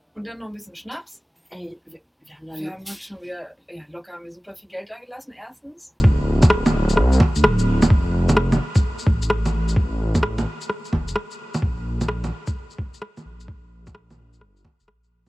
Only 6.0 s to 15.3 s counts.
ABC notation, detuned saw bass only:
X:1
M:4/4
L:1/16
Q:"Swing 16ths" 1/4=129
K:F
V:1 name="Detuned saw bass" clef=bass
D,,,8 C,,2 z D,, D,,,4 | F,,,6 z4 A,,,6- | A,,,6 z4 F,,,2 z4 | B,,,6 z8 B,,,2- |
B,,,8 G,,,2 z F,,, B,,,4 |]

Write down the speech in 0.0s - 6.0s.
Und dann noch ein bisschen Schnaps. ey, wir, wir haben dann Wir haben heute schon wieder, ja, locker haben wir super viel Geld da gelassen, erstens.